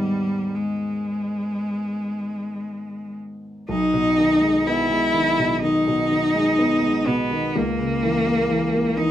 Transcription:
Already playing: grand piano G#2 D#3 G#3 B3, cello G3
0.55 cello G#3
3.69 grand piano B1, cello D#4
3.94 grand piano B2
4.18 grand piano D#3
4.41 grand piano G#3
4.66 grand piano B3, cello E4
4.90 grand piano G#3
5.14 grand piano D#3
5.39 grand piano B2
5.63 grand piano D#3, cello D#4
5.87 grand piano B2
6.11 grand piano D#3
6.35 grand piano G#3
6.59 grand piano B3
6.82 grand piano G#3
7.07 grand piano B2, cello B3
7.31 grand piano D#3
7.56 grand piano C#2, cello A#3
7.79 grand piano C#3
8.03 grand piano E3
8.27 grand piano A#3
8.50 grand piano E3
8.74 grand piano A#3
8.97 grand piano E3, cello D#4

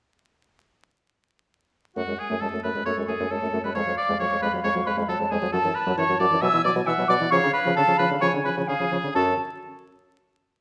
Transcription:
1.96 bassoon F#2, french horn A3, oboe F#4, flute F#5
2.08 bassoon F#2, french horn G#3
2.19 oboe G#4, flute G#5
2.30 bassoon F#2, french horn A3
2.41 bassoon F#2, french horn G#3, oboe A4, flute A5
2.53 bassoon F#2, french horn A3
2.63 bassoon F#2, french horn A3, oboe B4, flute B5
2.75 bassoon F#2, french horn G#3
2.85 bassoon F#2, french horn A3, clarinet A4, oboe C#5, flute C#6
2.97 bassoon F#2, french horn G#3
3.08 bassoon F#2, french horn A3, oboe G#4, flute G#5
3.20 bassoon F#2, french horn A3
3.31 bassoon F#2, french horn G#3, oboe A4, clarinet C#5, flute A5
3.42 bassoon F#2, french horn A3
3.53 bassoon F#2, french horn A3
3.64 bassoon F#2, french horn G#3, oboe B4, flute B5
3.75 bassoon F2, french horn G#3, oboe C#5, clarinet F5, flute C#6
3.87 bassoon F2, french horn F#3
3.97 oboe D5, flute D6
4.09 bassoon F2, french horn G#3
4.19 bassoon F2, french horn F#3, oboe C#5, flute C#6
4.31 bassoon F2, french horn G#3
4.41 bassoon F2, french horn G#3, oboe B4, flute B5
4.53 bassoon F2, french horn F#3
4.64 bassoon F2, french horn G#3, oboe C#5, flute C#6
4.75 bassoon F2, french horn F#3
4.86 bassoon F2, french horn G#3, oboe B4, flute B5
4.97 bassoon F2, french horn G#3
5.09 bassoon F2, french horn F#3, oboe A4, clarinet C#5, flute A5
5.20 bassoon F2, french horn G#3
5.31 bassoon F2, french horn G#3, oboe G#4, flute G#5
5.42 bassoon F2, french horn F#3
5.52 bassoon F#2, french horn F#3, oboe A4, flute A5, clarinet A5
5.64 bassoon F#2, french horn E3
5.75 oboe B4, flute B5
5.86 bassoon F#2, french horn F#3
5.97 bassoon F#2, french horn E3, oboe C#5, flute C#6
6.09 bassoon F#2, french horn F#3
6.19 bassoon F#2, french horn F#3, oboe D5, flute D6
6.31 bassoon F#2, french horn E3
6.42 bassoon B2, french horn F#3, oboe E5, clarinet G#5, flute E6
6.53 bassoon B2, french horn E3
6.64 bassoon B2, french horn F#3, oboe D5, flute D6
6.76 bassoon B2, french horn F#3
6.86 bassoon B2, french horn E3, oboe E5, clarinet F#5, flute E6
6.98 bassoon B2, french horn F#3
7.08 bassoon B2, french horn F#3, oboe D5, flute D6
7.20 bassoon B2, french horn E3
7.31 bassoon C#3, french horn F3, oboe C#5, clarinet F5, flute C#6
7.43 bassoon C#3, french horn D3
7.53 oboe B4, flute B5
7.65 bassoon C#3, french horn F3
7.76 bassoon C#3, french horn D3, oboe A4, flute A5
7.87 bassoon C#3, french horn F3
7.98 bassoon C#3, french horn F3, oboe B4, flute B5
8.11 bassoon C#3, french horn D3
8.21 bassoon C#3, french horn F3, oboe C#5, clarinet G#5, flute C#6
8.34 bassoon C#3, french horn D3
8.44 bassoon C#3, french horn F3, oboe B4, flute B5
8.57 bassoon C#3, french horn F3
8.68 bassoon C#3, french horn D3, oboe G#4, clarinet F5, flute G#5
8.80 bassoon C#3, french horn F3
8.91 bassoon C#3, french horn F3
9.03 bassoon C#3, french horn D3
9.15 bassoon F#2, french horn C#4, clarinet F#4, oboe A4, flute A5

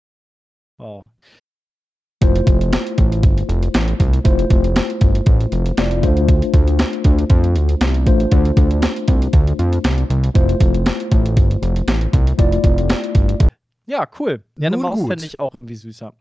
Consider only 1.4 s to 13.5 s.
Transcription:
2.21 analog synth bass F1, tine electric piano A3 E4 F4 C5, kick, closed hi-hat
2.36 closed hi-hat
2.47 analog synth bass F1, kick, closed hi-hat
2.61 closed hi-hat
2.73 snare, closed hi-hat
2.87 closed hi-hat
2.98 analog synth bass A1, kick, closed hi-hat
3.12 closed hi-hat
3.23 analog synth bass G1, kick, closed hi-hat
3.38 closed hi-hat
3.49 analog synth bass F1, closed hi-hat
3.63 closed hi-hat
3.74 analog synth bass A1, snare, closed hi-hat
3.88 closed hi-hat
4.00 analog synth bass C2, kick, closed hi-hat
4.13 closed hi-hat
4.24 analog synth bass F1, tine electric piano A3 E4 F4 C5, kick, closed hi-hat
4.39 closed hi-hat
4.50 analog synth bass F1, kick, closed hi-hat
4.64 closed hi-hat
4.76 snare, closed hi-hat
4.90 closed hi-hat
5.01 analog synth bass G1, kick, closed hi-hat
5.15 closed hi-hat
5.26 analog synth bass A1, kick, closed hi-hat
5.41 closed hi-hat
5.52 analog synth bass F1, closed hi-hat
5.66 closed hi-hat
5.77 analog synth bass F1, tine electric piano A3 E4 F4 D5, snare, closed hi-hat
5.91 closed hi-hat
6.02 analog synth bass D2, tine electric piano A3 D4 F4 C5, kick, closed hi-hat
6.17 closed hi-hat
6.28 kick, closed hi-hat
6.42 closed hi-hat
6.54 analog synth bass D2, kick, closed hi-hat
6.68 closed hi-hat
6.79 snare, closed hi-hat
6.93 closed hi-hat
7.04 analog synth bass D2, kick, closed hi-hat
7.19 closed hi-hat
7.30 analog synth bass F2, kick, closed hi-hat
7.44 closed hi-hat
7.56 analog synth bass D2, closed hi-hat
7.69 closed hi-hat
7.81 analog synth bass C2, snare, closed hi-hat
7.94 closed hi-hat
8.06 analog synth bass A1, tine electric piano A3 D4 F4 C5, kick, closed hi-hat
8.20 closed hi-hat
8.32 analog synth bass D2, kick, closed hi-hat
8.45 closed hi-hat
8.57 analog synth bass D2, kick, closed hi-hat
8.71 closed hi-hat
8.82 snare, closed hi-hat
8.96 closed hi-hat
9.08 analog synth bass C2, kick, closed hi-hat
9.22 closed hi-hat
9.33 analog synth bass D2, kick, closed hi-hat
9.47 closed hi-hat
9.59 analog synth bass F2, closed hi-hat
9.73 closed hi-hat
9.84 analog synth bass C2, snare, closed hi-hat
9.98 closed hi-hat
10.10 analog synth bass C2, closed hi-hat
10.24 closed hi-hat
10.34 analog synth bass F1, tine electric piano A3 E4 F4 C5, kick, closed hi-hat
10.49 closed hi-hat
10.60 analog synth bass F1, kick, closed hi-hat
10.74 closed hi-hat
10.86 snare, closed hi-hat
11.00 closed hi-hat
11.11 analog synth bass A1, kick, closed hi-hat
11.26 closed hi-hat
11.37 analog synth bass G1, kick, closed hi-hat
11.51 closed hi-hat
11.62 analog synth bass F1, closed hi-hat
11.76 closed hi-hat
11.88 analog synth bass A1, snare, closed hi-hat
12.01 closed hi-hat
12.13 analog synth bass C2, kick, closed hi-hat
12.27 closed hi-hat
12.38 analog synth bass F1, tine electric piano A3 E4 F4 D5, kick, closed hi-hat
12.52 closed hi-hat
12.64 analog synth bass F1, kick, closed hi-hat
12.78 closed hi-hat
12.90 snare, closed hi-hat
13.04 closed hi-hat
13.15 analog synth bass G1, kick, closed hi-hat
13.29 closed hi-hat
13.40 analog synth bass A1, kick, closed hi-hat

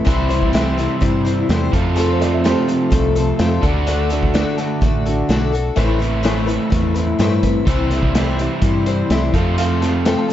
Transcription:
0.05 fingered electric bass C2, twelve-string acoustic guitar C3 E3 G3 C4 E4 C5, kick, closed hi-hat
0.29 twelve-string acoustic guitar G3 C4 E4 C5, closed hi-hat
0.43 kick
0.53 twelve-string acoustic guitar C3 E3 G3 C4 E4 C5, snare, closed hi-hat
0.78 twelve-string acoustic guitar G3 C4 E4 C5, snare, closed hi-hat
1.00 fingered electric bass G2, twelve-string acoustic guitar G3 C4 E4 C5, kick, closed hi-hat
1.25 twelve-string acoustic guitar G3 C4 E4 C5, closed hi-hat
1.49 fingered electric bass E2, twelve-string acoustic guitar C3 E3 G3 C4 E4 C5, snare, closed hi-hat
1.72 overdriven electric guitar F2 C3 F3 A3, fingered electric bass F2, twelve-string acoustic guitar F4 A4, kick, closed hi-hat
1.76 twelve-string acoustic guitar C4
1.95 twelve-string acoustic guitar F3 A3 C4 F4 A4, upright piano G#4, closed hi-hat
2.00 upright piano A4
2.10 upright piano C5
2.20 twelve-string acoustic guitar C4 F4 A4, upright piano D5, snare, closed hi-hat
2.33 upright piano E5
2.44 twelve-string acoustic guitar F3 A3 C4 F4 A4, upright piano G4 C5, snare, closed hi-hat
2.68 twelve-string acoustic guitar C4 F4 A4, closed hi-hat
2.91 fingered electric bass C2, twelve-string acoustic guitar A3 C4 F4 A4, kick, closed hi-hat
3.15 twelve-string acoustic guitar C4 F4 A4, closed hi-hat
3.39 fingered electric bass F2, twelve-string acoustic guitar F3 A3 C4 F4 A4, snare, closed hi-hat
3.62 fingered electric bass D2, overdriven electric guitar D3 A3, twelve-string acoustic guitar F#4 A4, kick, closed hi-hat
3.66 twelve-string acoustic guitar D4
3.87 twelve-string acoustic guitar D3 A3 D4 F#4 A4, closed hi-hat
4.09 twelve-string acoustic guitar D4 F#4 A4, closed hi-hat
4.23 kick
4.34 twelve-string acoustic guitar D3 A3 D4 F#4 A4, snare, closed hi-hat
4.58 twelve-string acoustic guitar D4 F#4 A4, snare, closed hi-hat
4.81 fingered electric bass A1, twelve-string acoustic guitar A3 D4 F#4 A4, kick, closed hi-hat
5.06 twelve-string acoustic guitar D4 F#4 A4, closed hi-hat
5.29 fingered electric bass B1, twelve-string acoustic guitar D3 A3 D4 F#4 A4, snare, closed hi-hat
5.52 twelve-string acoustic guitar D4 F#4 A4, closed hi-hat
5.76 fingered electric bass A1, twelve-string acoustic guitar A2 E3 A3 C4 E4 B4, kick, closed hi-hat
5.99 twelve-string acoustic guitar A3 C4 E4 B4, closed hi-hat
6.23 twelve-string acoustic guitar A2 E3 A3 C4 E4 B4, snare, closed hi-hat
6.46 twelve-string acoustic guitar A3 C4 E4 B4, closed hi-hat
6.70 fingered electric bass E2, twelve-string acoustic guitar A3 C4 E4 B4, kick, closed hi-hat
6.94 twelve-string acoustic guitar A3 C4 E4 B4, closed hi-hat
7.19 fingered electric bass G2, twelve-string acoustic guitar A2 E3 A3 C4 E4 B4, snare, closed hi-hat
7.43 twelve-string acoustic guitar A3 C4 E4 B4, kick, closed hi-hat
7.67 fingered electric bass C2, twelve-string acoustic guitar C3 E3 G3 C4 E4 C5, kick, closed hi-hat
7.90 twelve-string acoustic guitar G3 C4 E4 C5, snare, closed hi-hat
8.03 kick
8.15 twelve-string acoustic guitar C3 E3 G3 C4 E4 C5, snare, closed hi-hat
8.38 twelve-string acoustic guitar G3 C4 E4 C5, closed hi-hat
8.62 fingered electric bass G2, twelve-string acoustic guitar G3 C4 E4 C5, kick, closed hi-hat
8.86 twelve-string acoustic guitar G3 C4 E4 C5, closed hi-hat
9.10 fingered electric bass C2, twelve-string acoustic guitar C3 E3 G3 C4 E4 C5, snare, closed hi-hat
9.33 overdriven electric guitar F2 C3 F3 A3, fingered electric bass F2, twelve-string acoustic guitar F4 A4, kick, closed hi-hat
9.38 twelve-string acoustic guitar C4
9.58 twelve-string acoustic guitar F3 A3 C4 F4 A4, upright piano F5, closed hi-hat
9.82 twelve-string acoustic guitar C4 F4 A4, snare, closed hi-hat
10.05 twelve-string acoustic guitar F3 A3 C4 F4 A4, upright piano G5, snare, closed hi-hat
10.18 upright piano A5
10.28 twelve-string acoustic guitar A4

